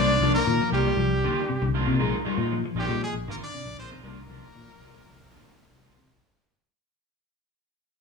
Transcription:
Already playing: C2 D#3 A#3 D4 F4 D5
0.00 D4
0.21 C2 D#3 F3 A#3 D4 F4
0.35 A#3 A#4
0.47 A#2 D#3
0.60 F3, muted fingered electric bass stroke
0.72 C2 D#3 G3 A#3 F4 G4, muted clean electric guitar stroke
0.87 G3
0.97 C2 F3
1.24 D3 D#3 A#3 D4 F4
1.49 C3, muted fingered electric bass stroke
1.62 C2 D3
1.74 D#3 A#3 D4 F4
1.87 C3 A#3 D4 F4
1.99 A#1 D#3 G#3 D#4 F4
2.25 D#3 G3 G#3 D#4 F4, muted fingered electric bass stroke
2.37 A#2 G#3 D#4 F4
2.52 F3
2.65 F3
2.75 A#1 D#3 G#3 D#4 F4
2.79 G3 G4
2.88 A#2 G3
3.02 F3 G#3 G#4
3.13 A#1
3.26 G#1 D3 D#3 G#3 A#3 D#4 F4
3.31 A#4
3.43 D4 D5
3.54 C3
3.65 A#1 D3
3.78 A#1 D#3 G#3 C4 D#4 F4 C5
3.91 C3 G#3 D#4 F4
4.03 C2 D#3 G3 A#3 D4 F4 A#4
4.29 C2 D#3 F3 D4 F4, muted clean electric guitar stroke
4.55 A#2 D#3
4.68 F3, muted fingered electric bass stroke
4.80 C2 D#3 A#3 D4 F4
4.94 G3
5.06 C2 F3
5.31 D3 D#3 A#3 D4 F4
5.56 C3, muted fingered electric bass stroke
5.70 C2 D3
5.83 D#3 A#3 D4 F4
5.96 C3 D3

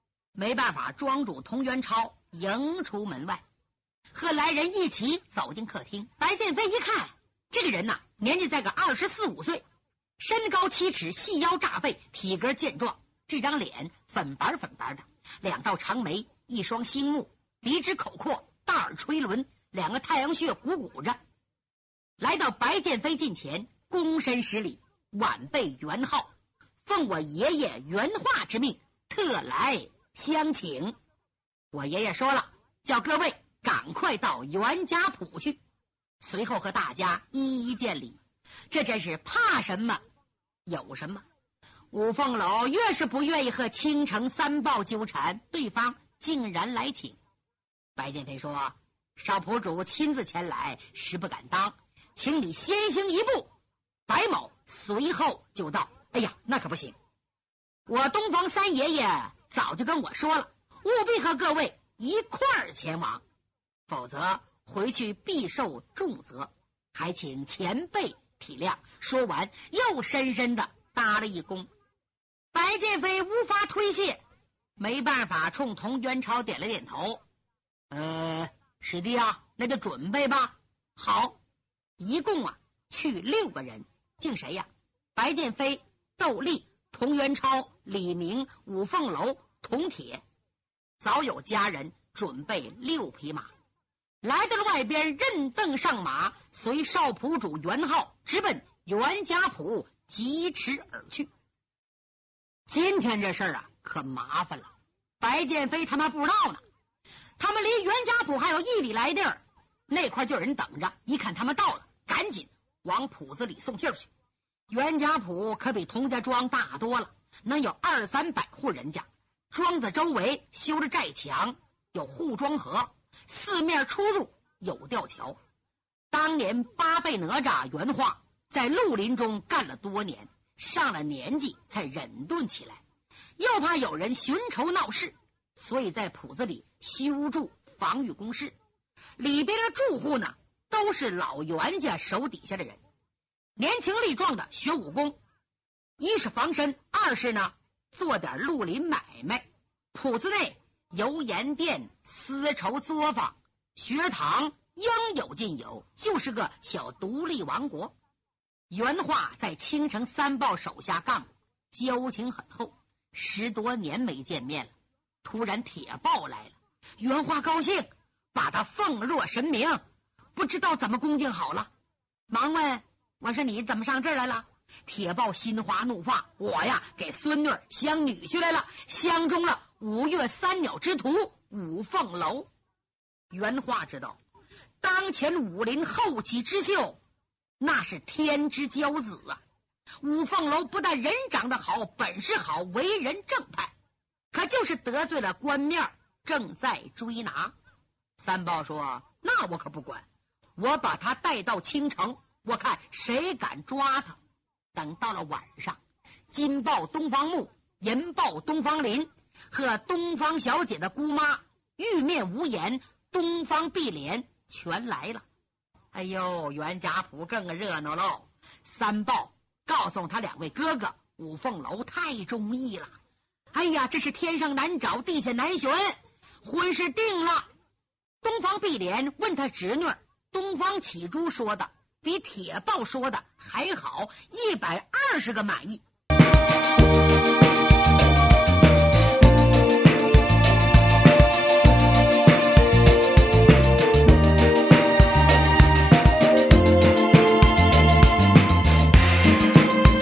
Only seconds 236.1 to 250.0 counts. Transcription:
Already playing: A#3 D#4 G4 A#4 D#5 G5 D6
236.19 snare
236.34 kick, closed hi-hat
236.48 snare, closed hi-hat
236.63 closed hi-hat
236.78 D#2 A#3 D#4 G4, kick, closed hi-hat
236.83 A#4
236.94 closed hi-hat
237.09 closed hi-hat
237.26 closed hi-hat
237.42 snare
237.56 closed hi-hat
237.70 G5, muted fingered electric bass stroke, kick, closed hi-hat
237.85 D#2, closed hi-hat
237.99 D2, closed hi-hat
238.03 F5
238.16 closed hi-hat
238.30 D#5, kick, closed hi-hat
238.46 F2, closed hi-hat
238.63 D#2 D5, snare
238.78 closed hi-hat
238.93 A1 C5, snare, open hi-hat
239.07 closed hi-hat
239.21 A#1 A#3 C#4 F4 D5 A5, kick, closed hi-hat
239.26 C5
239.30 D4
239.38 closed hi-hat
239.53 A#4, closed hi-hat
239.70 closed hi-hat
239.84 A4, snare
239.99 closed hi-hat
240.14 muted fingered electric bass stroke, kick, closed hi-hat
240.29 A1, closed hi-hat
240.44 closed hi-hat
240.60 closed hi-hat
240.74 A1, kick, closed hi-hat
240.90 closed hi-hat
241.05 D5, snare
241.20 F5, kick, closed hi-hat
241.33 D5, closed hi-hat
241.49 closed hi-hat
241.64 A#1 A#3 D4 F5 A5, kick, closed hi-hat
241.69 C5
241.80 closed hi-hat
241.95 D5, closed hi-hat
242.11 closed hi-hat
242.27 snare
242.42 closed hi-hat
242.57 A#4, muted fingered electric bass stroke, kick, closed hi-hat
242.72 A#1, closed hi-hat
242.86 kick, closed hi-hat
243.03 C5, closed hi-hat
243.17 A4, muted fingered electric bass stroke, kick, closed hi-hat
243.33 A1, closed hi-hat
243.49 C2 D5, snare
243.63 A#4, closed hi-hat
243.78 A4, snare, closed hi-hat
243.94 D2, closed hi-hat
244.06 D#2 A#3 D#4 G4, kick, closed hi-hat
244.10 C#5 A#5
244.17 D5
244.23 closed hi-hat
244.38 A#4, snare, closed hi-hat
244.55 D5, closed hi-hat
244.71 snare
244.85 closed hi-hat
245.00 muted fingered electric bass stroke, kick, closed hi-hat
245.15 D2, closed hi-hat
245.29 closed hi-hat
245.45 closed hi-hat
245.60 D2, kick, closed hi-hat
245.75 closed hi-hat
245.91 F5, snare
246.05 kick, closed hi-hat
246.12 D#5
246.21 A#3 D#4 G4 D5, snare, closed hi-hat
246.32 C5
246.37 closed hi-hat
246.51 F2 A3 D#4 F4 A4 C5 F5 C6, kick, closed hi-hat
246.56 C5
246.66 closed hi-hat
246.81 snare, closed hi-hat
246.94 A4, closed hi-hat
247.14 snare
247.27 closed hi-hat
247.42 muted fingered electric bass stroke, kick, closed hi-hat
247.57 F2, closed hi-hat
247.72 D#2, closed hi-hat
247.89 closed hi-hat
248.03 kick, closed hi-hat
248.19 G2, closed hi-hat
248.36 snare
248.49 F2, closed hi-hat
248.64 D#2, snare, open hi-hat
248.79 closed hi-hat
248.93 F2 C5 C6, kick, crash, tambourine
249.09 closed hi-hat
249.24 G3 A3 D#4, snare, closed hi-hat, tambourine
249.40 muted fingered electric bass stroke, closed hi-hat, tambourine
249.54 snare, tambourine
249.70 closed hi-hat
249.85 kick, closed hi-hat, tambourine

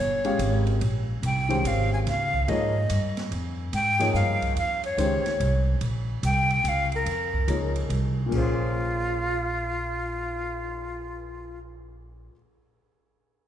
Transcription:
Already playing: C#5
0.00 G1
0.24 G#3 C#4 G4 C#5 F5, ride
0.39 G#1, hi-hat pedal, ride
0.67 ride
0.81 A#1, ride
1.22 C2 G5, hi-hat pedal, ride
1.49 D#3 G#3 C#4 G4 C5, ride
1.64 G#1 F5, hi-hat pedal, ride
1.94 G#5
2.07 C#2 F5, snare, ride
2.34 kick
2.48 G#2 F3 A#3 D#4 G#4 C#5 D#5, ride
2.90 G2, hi-hat pedal, ride
3.17 snare, ride
3.31 F2, ride
3.73 G#2 G5, hi-hat pedal, ride
3.99 F3 A#3 D#4 G#4 C#5, snare, ride
4.14 G2 F5, snare, hi-hat pedal
4.42 kick, ride
4.56 F2 F5, ride
4.84 C#5, ride
4.97 C#2 D#3 G#3 C#4 G4 C5, hi-hat pedal, ride
5.25 muted upright bass stroke, snare, ride
5.40 C2, ride
5.81 A#1, ride
6.23 C2 G5, hi-hat pedal, ride
6.50 ride
6.64 C#2, hi-hat pedal, ride
6.69 F5
6.92 A#4, ride
7.06 F2, ride
7.34 kick
7.48 C#2 F3 A#3 D#4 G#4 C#5, hi-hat pedal, ride
7.76 ride
7.89 C2, ride
8.26 A#2 A#3
8.31 A#1 C#4 F4 G#4, kick, crash
8.38 C5
8.59 cymbal swell

